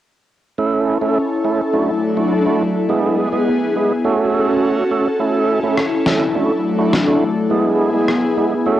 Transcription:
0.58 A3 C#4 E4 A4
1.01 A3 C#4 E4 A4
1.45 A3 C#4 E4 A4
1.73 F#3 A3 D4 E4 F#4
2.17 A3 D4 E4 F#4
2.46 A3 D4 E4 F#4
2.89 G#3 B3 E4 G#4
3.32 G#3 B3 E4 G#4
3.75 G#3 B3 E4 G#4
4.04 A3 C#4 F#4 A4
4.91 A3 C#4 F#4 A4
5.20 A3 C#4 E4 A4
5.63 A3 C#4 E4 A4
5.77 cross-stick
6.06 A3 C#4 E4 A4, snare
6.35 F#3 A3 D4 E4 F#4
6.78 A3 D4 E4 F#4
6.93 cross-stick, snare
7.07 A3 D4 E4 F#4
7.50 G#3 B3 E4 G#4
7.94 G#3 B3 E4 G#4
8.08 cross-stick
8.37 G#3 B3 E4 G#4
8.66 A3 C#4 F#4 A4

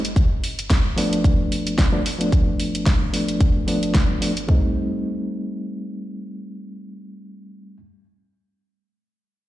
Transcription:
0.05 closed hi-hat
0.16 kick, closed hi-hat
0.44 open hi-hat
0.59 closed hi-hat
0.70 kick, snare, closed hi-hat
0.96 F3 A3 B3 D4, open hi-hat
1.13 closed hi-hat
1.24 kick, closed hi-hat
1.52 open hi-hat
1.67 closed hi-hat
1.78 kick, snare, closed hi-hat
1.92 F3 A3 B3 D4
2.06 open hi-hat
2.19 F3 A3 B3 D4, closed hi-hat
2.32 kick, closed hi-hat
2.60 open hi-hat
2.75 closed hi-hat
2.86 kick, snare, closed hi-hat
3.13 F3 A3 B3 D4, open hi-hat
3.28 closed hi-hat
3.40 kick, closed hi-hat
3.67 F3 A3 B3 D4, open hi-hat
3.83 closed hi-hat
3.94 kick, snare, closed hi-hat
4.21 F3 A3 B3 D4, open hi-hat
4.37 closed hi-hat
4.48 G3 A3 C4 D#4, kick

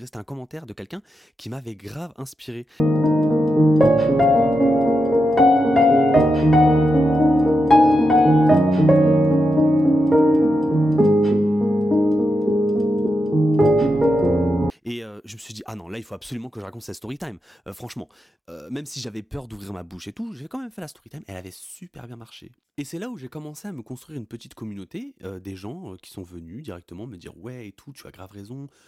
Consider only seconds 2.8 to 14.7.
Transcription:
Already playing: G#2 D#3 A#3 D#4 A#4 D#5
3.03 D#4
3.30 A#3
3.56 D#3
3.81 A#1 C#5
4.09 C#3
4.19 F5
4.35 A#3
4.60 C#4
4.86 A#3
5.12 A#4
5.37 C#4 F#5
5.65 A#3
5.76 F5
5.91 C#3
6.14 D#2 D#5
6.43 D#3
6.53 F#5
6.67 A#3
6.94 C#4
7.19 D#4
7.46 A#4
7.71 D#4 G#5
7.99 A#3
8.10 F#5
8.25 D#3
8.49 F#2 D#5
8.78 D#3
8.89 C#5
9.04 A#3
9.31 C#4
9.57 D#4
9.85 C#4
10.12 D#4 A#4
10.42 A#3
10.71 D#3
10.98 G#2 G#4
11.31 G#3
11.61 A#3
11.91 D#4
12.19 A#3
12.47 G#3
12.76 A#3
13.05 G#3
13.32 D#3
13.59 A#1 G#4
13.81 C#3
14.01 C#4 A#4
14.22 F2
14.62 C#3

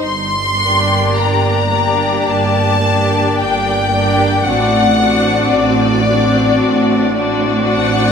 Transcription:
0.00 G1 G2 C6
0.59 A#3 D4 G4 D5
1.16 G1 G2 A#5
1.72 A#3 D4 G4 D5
2.27 G1 G2 A5
2.82 A#3 D4 G4 D5
3.38 G1 G2 G5
3.93 A#3 D4 G4 D5
4.44 A1 A2 C4 D4 F#4 D5 F#5
4.99 C4 D4 F#4 D5
5.52 A1 A2 D5
6.09 C4 D4 F#4 D5
6.63 A1 A2
7.17 C4 D4 F#4 D5
7.72 A1 A2 F#5

